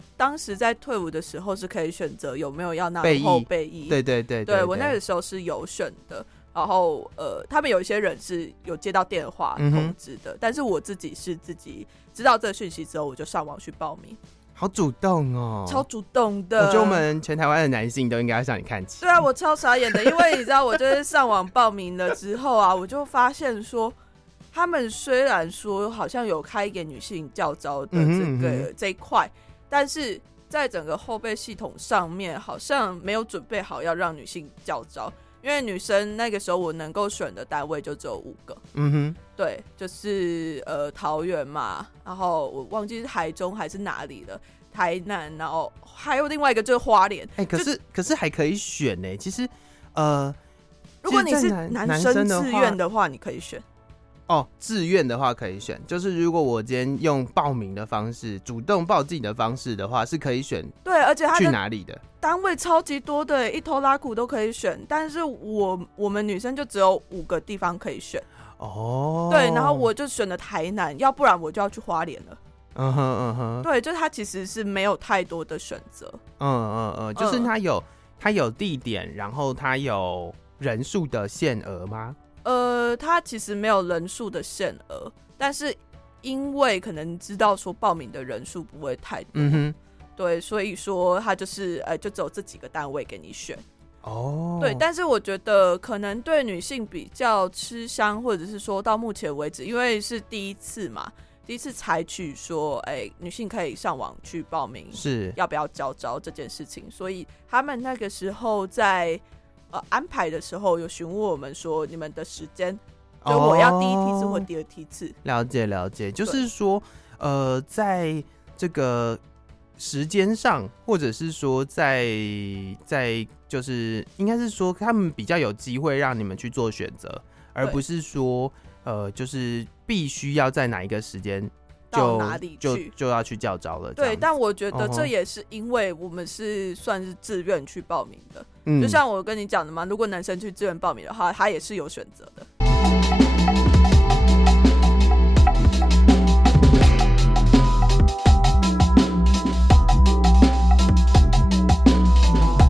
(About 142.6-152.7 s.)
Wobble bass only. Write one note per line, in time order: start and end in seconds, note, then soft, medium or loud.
142.60 142.74 E1 loud
142.76 143.91 B1 loud
143.92 144.19 E1 loud
144.20 145.36 B1 loud
145.37 145.63 E1 medium
145.65 146.65 B1 loud
146.63 146.75 G1 loud
146.73 146.81 D1 medium
146.81 148.07 E1 medium
148.26 148.53 E1 loud
148.54 149.69 B1 loud
149.70 149.97 E1 loud
149.98 151.14 B1 loud
151.15 151.42 E1 medium
151.43 152.25 B1 loud
152.23 152.43 A1 loud
152.41 152.58 G1 loud
152.60 152.69 E1 loud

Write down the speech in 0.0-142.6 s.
当时在退伍的时候是可以选择有没有要拿后备役，对对对，对，我那个时候是有选的。然后，呃，他们有一些人是有接到电话通知的，嗯，但是我自己是自己知道这个讯息之后，我就上网去报名。好主动哦，超主动的。我觉得我们全台湾的男性都应该要向你看齐。对啊，我超傻眼的，因为你知道，我就是上网报名了之后啊，我就发现说，他们虽然说好像有开给女性教招的这个嗯嗯这一块，但是在整个后备系统上面，好像没有准备好要让女性教招。因为女生那个时候我能够选的单位就只有五个，嗯哼，对，就是呃桃园嘛，然后我忘记是台中还是哪里了，台南，然后还有另外一个就是花莲，哎、欸，可是可是还可以选呢，其实呃，如果你是男生自愿的话，你可以选。哦，志愿的话可以选，就是如果我今天用报名的方式，主动报自己的方式的话，是可以选。对，而且他去哪里的单位超级多的，一头拉苦都可以选。但是我我们女生就只有五个地方可以选。哦，对，然后我就选了台南，要不然我就要去花莲了。嗯哼嗯哼，对，就他其实是没有太多的选择。嗯嗯嗯，就是他有他有地点，然后他有人数的限额吗？呃，他其实没有人数的限额，但是因为可能知道说报名的人数不会太多，嗯哼，对，所以说他就是呃，就只有这几个单位给你选。哦，对，但是我觉得可能对女性比较吃香，或者是说到目前为止，因为是第一次嘛，第一次采取说，哎、欸，女性可以上网去报名，是。要不要交招这件事情，所以他们那个时候在呃安排的时候，有询问我们说，你们的时间，就我要第一梯次或第二梯次，了解了解，就是说，呃，在这个。时间上，或者是说在在就是应该是说他们比较有机会让你们去做选择，而不是说呃就是必须要在哪一个时间就哪里就就要去教招了。对，但我觉得这也是因为我们是算是自愿去报名的，嗯，就像我跟你讲的嘛，如果男生去自愿报名的话，他也是有选择的。